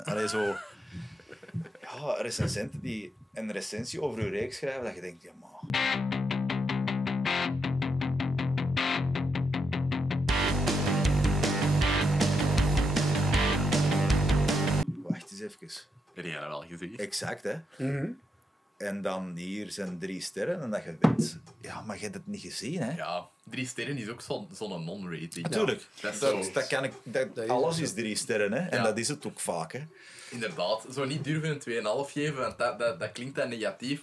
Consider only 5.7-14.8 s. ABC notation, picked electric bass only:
X:1
M:4/4
L:1/8
Q:1/4=157
K:Fmix
V:1 name="Picked electric bass" clef=bass
z8 | z8 | z8 | G,,, G,,, G,,, G,, G,,, G,,, G,, G,,, |
G,,, G,,, G,,, G,,, G,,, G,,, G,,, G,,, | G,,, G,,, G,,, G,, G,,, G,,, G,, G,,, |]